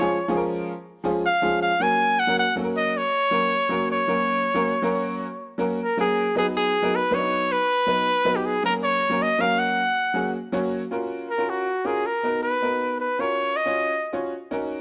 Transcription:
Already playing: C#5
0.00 F3 G#3 C#4 F4 G#4
0.28 F3 G#3 C#4 F4 G#4
0.36 A#4
1.04 F3 G#3 C#4 F4 G#4
1.26 F5
1.42 F3 G#3 C#4 F4 G#4
1.62 F5
1.80 F#3 A#3 C#4 F#4 A#4 G#5
2.19 F#5
2.27 F#3 A#3 C#4 F#4 A#4
2.39 F#5
2.56 F#3 A#3 C#4 F#4 A4
2.64 A#4
2.77 D#5
2.97 C#5
3.31 F#3 A#3 C#4 F#4 A#4
3.69 F#3 A#3 C#4 F#4 A#4
3.91 C#5
4.08 F#3 A#3 C#4 F#4 A#4
4.54 F#3 A#3 C#4 F#4 A#4
4.82 F#3 A#3 C#4 F#4 A#4
5.58 F#3 A#3 C#4 F#4 A#4
5.81 A#4
5.97 F#3 A#3 C#4 F#4 G#4 A#4
6.35 F#3 B3 D#4 F#4 G#4 B4
6.57 G#4
6.82 F#3 B3 D#4 F#4 A#4
6.96 B4
7.11 F#3 B3 D4 F#4 B4 C#5
7.18 D#4
7.52 B4
7.86 F#3 B3 D#4 F#4 B4
8.25 F#3 B3 D#4 F#4 B4
8.36 G4
8.45 G#4
8.63 F#3 A#3 C#4 F#4 A#4
8.83 C#5
9.09 F#3 A#3 C#4 F#4 A#4
9.22 D#5
9.39 F#3 A#3 C#4 F#4 A#4 F5
9.59 F#5
10.14 F#3 A#3 C#4 F#4 G#4
10.52 F#3 A#3 C#4 F#4 C#5
10.91 C#4 F4 F#4 A#4
11.30 A#4
11.38 C#4 F4 F#4 A#4
11.50 F#4
11.84 C#4 F4 F#4 G#4 A#4
12.06 A#4
12.23 B3 D#4 F#4 A#4
12.43 B4
12.62 B3 D#4 F#4 A#4
13.00 B4
13.19 C#4 F4 F#4 A#4 C#5
13.57 D#5
13.65 C#4 F4 F#4 C#5
14.13 C#4 F4 F#4 C#5
14.51 C#4 D#4 F#4 A#4

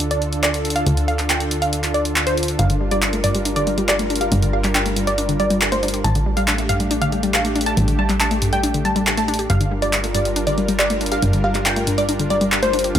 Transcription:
Already playing: D2 D3 D4 F4 A4
0.00 closed hi-hat
0.11 D5, closed hi-hat
0.22 closed hi-hat
0.33 closed hi-hat
0.43 D5, clap, closed hi-hat
0.54 closed hi-hat
0.65 closed hi-hat
0.70 closed hi-hat
0.76 F5, closed hi-hat
0.86 D2, closed hi-hat
0.97 closed hi-hat
1.08 F5, closed hi-hat
1.19 clap, closed hi-hat
1.30 G5, clap, closed hi-hat
1.40 closed hi-hat
1.51 closed hi-hat
1.62 F5, closed hi-hat
1.73 closed hi-hat
1.84 clap, closed hi-hat
1.94 D5, closed hi-hat
2.05 closed hi-hat
2.16 clap, closed hi-hat
2.27 C5, closed hi-hat
2.37 closed hi-hat
2.43 closed hi-hat
2.48 closed hi-hat
2.59 G1 G3 A#4 F5, closed hi-hat
2.70 D3, closed hi-hat
2.81 G3
2.91 G3 D5, closed hi-hat
3.02 D4, clap, closed hi-hat
3.13 A3, closed hi-hat
3.24 G2 D5, closed hi-hat
3.35 G3, closed hi-hat
3.45 D4, closed hi-hat
3.56 D3 D5, closed hi-hat
3.67 G3, closed hi-hat
3.78 G3, closed hi-hat
3.89 G4 D5, clap, closed hi-hat
3.99 A3, closed hi-hat
4.10 D4, closed hi-hat
4.16 closed hi-hat
4.21 G4 F5, closed hi-hat
4.32 G1 G3, closed hi-hat
4.42 D3, closed hi-hat
4.53 G3 F5
4.64 G3, clap, closed hi-hat
4.75 D4 G5, clap, closed hi-hat
4.86 A3, closed hi-hat
4.96 G2, closed hi-hat
5.07 G3 D5, closed hi-hat
5.18 D4, closed hi-hat
5.29 D3, closed hi-hat
5.40 G3 D5, closed hi-hat
5.50 G3, closed hi-hat
5.61 G4, clap, closed hi-hat
5.72 A3 C5, closed hi-hat
5.83 D4, closed hi-hat
5.88 closed hi-hat
5.94 G4, closed hi-hat
6.04 A1 G3 A3 D4 G4 A5, closed hi-hat
6.15 D3, closed hi-hat
6.26 G3
6.37 G3 F5, closed hi-hat
6.48 D4, clap, closed hi-hat
6.58 A3, closed hi-hat
6.69 G2 F5, closed hi-hat
6.80 G3, closed hi-hat
6.91 D4, closed hi-hat
7.02 D3 F5, closed hi-hat
7.12 G3, closed hi-hat
7.23 G3, closed hi-hat
7.34 G4 F5, clap, closed hi-hat
7.45 A3, closed hi-hat
7.55 D4, closed hi-hat
7.61 closed hi-hat
7.66 G4 A5, closed hi-hat
7.77 A1 G3, closed hi-hat
7.88 D3, closed hi-hat
7.99 G3 A5
8.09 G3, clap, closed hi-hat
8.20 D4 A5, clap, closed hi-hat
8.31 A3, closed hi-hat
8.42 G2, closed hi-hat
8.53 G3 G5, closed hi-hat
8.63 D4, closed hi-hat
8.74 D3, closed hi-hat
8.85 G3 A5, closed hi-hat
8.96 G3, closed hi-hat
9.07 G4, clap, closed hi-hat
9.17 A3 A5, closed hi-hat
9.28 D4, closed hi-hat
9.34 closed hi-hat
9.39 G4, closed hi-hat
9.50 G1 G3 D4 F4 A#4 F5, closed hi-hat
9.61 D3, closed hi-hat
9.71 G3
9.82 G3 D5, closed hi-hat
9.93 D4, clap, closed hi-hat
10.04 A3, closed hi-hat
10.14 G2 D5, closed hi-hat
10.25 G3, closed hi-hat
10.36 D4, closed hi-hat
10.47 D3 D5, closed hi-hat
10.58 G3, closed hi-hat
10.68 G3, closed hi-hat
10.79 G4 D5, clap, closed hi-hat
10.90 A3, closed hi-hat
11.01 D4, closed hi-hat
11.06 closed hi-hat
11.12 G4 F5, closed hi-hat
11.22 G1 G3, closed hi-hat
11.33 D3, closed hi-hat
11.44 G3 F5
11.55 G3, clap, closed hi-hat
11.66 D4 G5, clap, closed hi-hat
11.76 A3, closed hi-hat
11.87 G2, closed hi-hat
11.98 G3 D5, closed hi-hat
12.09 D4, closed hi-hat
12.19 D3, closed hi-hat
12.30 G3 D5, closed hi-hat
12.41 G3, closed hi-hat
12.52 G4, clap, closed hi-hat
12.63 A3 C5, closed hi-hat
12.73 D4, closed hi-hat
12.79 closed hi-hat
12.84 G4, closed hi-hat
12.95 D2 D3 G3 A4 F5, closed hi-hat

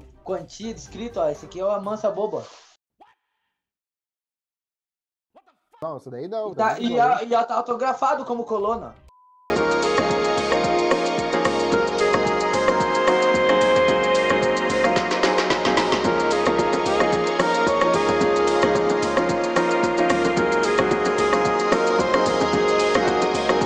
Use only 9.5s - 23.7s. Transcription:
Already playing: F3 A#3 C#4 D#4 G#4 A#4 D#5 F5 C#6
9.56 C#2 F3 A#3 C#4 D#4 F4 A#4, kick, shaker
9.71 shaker
9.82 G#4, open hi-hat, shaker
9.97 C#2 F3 A#3 C#4 D#4 G#4, cross-stick, shaker
10.10 kick, shaker
10.24 shaker
10.37 C#2, open hi-hat, shaker
10.52 F3 A#3 C#4 D#4 F4 G#4, cross-stick, shaker
10.64 kick, shaker
10.79 shaker
10.91 F3 A#3 C#4 D#4 F4, cross-stick, open hi-hat, shaker
11.06 shaker
11.18 kick, shaker
11.33 F3 A#3 C#4 D#4 G#4, shaker
11.45 C#2, cross-stick, open hi-hat, shaker
11.60 shaker
11.72 C#2 F#3 A#3 C4 D#4 G#4 A#4 D#5 G#5 C6, kick, shaker
11.87 shaker
11.99 G#4, open hi-hat, shaker
12.13 C#2 F#3 A#3 C4 D#4 G#4, cross-stick, shaker
12.26 kick, shaker
12.40 shaker
12.53 C#2 C5, open hi-hat, shaker
12.68 F#3 A#3 C4 D#4 A#4, cross-stick, shaker
12.80 kick, shaker
12.95 shaker
13.07 F#3 A#3 C4 D#4 F#4, cross-stick, open hi-hat, shaker
13.22 shaker
13.34 C2, kick, shaker
13.49 F#3 A#3 C4 D#4 G#4, cross-stick, shaker
13.61 C2, open hi-hat, shaker
13.76 D#2, shaker
13.88 C#2 F#3 A#3 C4 D#4 G#4 A#5, kick, shaker
14.03 shaker
14.15 open hi-hat, shaker
14.29 C#2 F#3 A#3 C4 D#4 G#4, cross-stick, shaker
14.42 kick, shaker
14.57 shaker
14.69 C#2, open hi-hat, shaker
14.84 F#3 A#3 C4 D#4 F4, cross-stick, shaker
14.96 kick, snare, shaker
15.11 snare, shaker
15.23 F#3 A#3 C4 D#4 G#4, snare, open hi-hat, shaker
15.38 snare, shaker
15.50 kick, snare, shaker
15.65 C2 F#3 A#3 C4 D#4 G#4, snare, shaker
15.77 A#1, snare, open hi-hat, shaker
15.92 C2, snare, shaker
16.04 C#2 F3 A#3 C#4 D#4 G#4 A#4 D#5 F5 C#6, kick, low conga, shaker
16.20 shaker
16.31 G#4, open hi-hat, shaker
16.46 C#2 F3 A#3 C#4 D#4 A#4, cross-stick, shaker
16.58 kick, high bongo, shaker
16.73 low bongo, shaker
16.86 C#2 G#4, open hi-hat, shaker
17.00 F3 A#3 C#4 D#4 G#4, cross-stick, high bongo, shaker
17.12 kick, low conga, shaker
17.27 shaker
17.39 F3 A#3 C#4 D#4 A#4, cross-stick, open hi-hat, high bongo, low bongo, shaker
17.54 shaker
17.66 A#1 C#5, kick, high bongo, shaker
17.81 F3 A#3 C#4 D#4 A#4, cross-stick, shaker
17.94 C#2 G#4, open hi-hat, low conga, shaker
18.08 D#2, low bongo, shaker
18.20 C#2 F3 A#3 C#4 D#4 G#4 C6, kick, low conga, shaker
18.36 shaker
18.47 open hi-hat, shaker
18.62 C#2 F3 A#3 C#4 D#4 G#4, cross-stick, shaker
18.75 kick, high bongo, shaker
18.89 low bongo, shaker
19.02 C#2, open hi-hat, shaker
19.17 F3 A#3 C#4 D#4 F4, cross-stick, high bongo, shaker
19.29 kick, low conga, shaker
19.44 shaker
19.56 F3 A#3 C#4 D#4 A#4, cross-stick, open hi-hat, high bongo, low bongo, shaker
19.71 shaker
19.83 kick, high bongo, shaker
19.98 F3 A#3 C#4 D#4 F4, shaker
20.10 C#2, cross-stick, open hi-hat, low conga, shaker
20.25 low bongo, shaker
20.37 C#2 F#3 A#3 C4 D#4 G#4 A#4 D#5 G#5, kick, low conga, shaker
20.52 shaker
20.63 G#4, open hi-hat, shaker
20.78 C#2 F#3 A#3 C4 D#4 F#4, cross-stick, shaker
20.91 kick, high bongo, shaker
21.05 low bongo, shaker
21.18 C#2 G#4, open hi-hat, shaker
21.33 F#3 A#3 C4 D#4 F4, cross-stick, high bongo, shaker
21.45 kick, low conga, shaker
21.59 shaker
21.72 F#3 A#3 C4 D#4 F4 A#4, cross-stick, open hi-hat, high bongo, low bongo, shaker
21.87 shaker
21.99 C2 C5, kick, high bongo, shaker
22.14 F#3 A#3 C4 D#4 G#4, cross-stick, shaker
22.26 C2 G#4, open hi-hat, low conga, shaker
22.41 D#2, low bongo, shaker
22.53 C#2 F#3 A#3 C4 D#4 G#4, kick, low conga, shaker
22.68 shaker
22.80 open hi-hat, shaker
22.94 C#2 F#3 A#3 C4 D#4 F4, cross-stick, shaker
23.03 F#4
23.07 kick, high bongo, shaker
23.22 low bongo, shaker
23.34 C#2, open hi-hat, shaker
23.49 F#3 A#3 C4 D#4 G#4, cross-stick, high bongo, shaker
23.61 kick, low conga, shaker

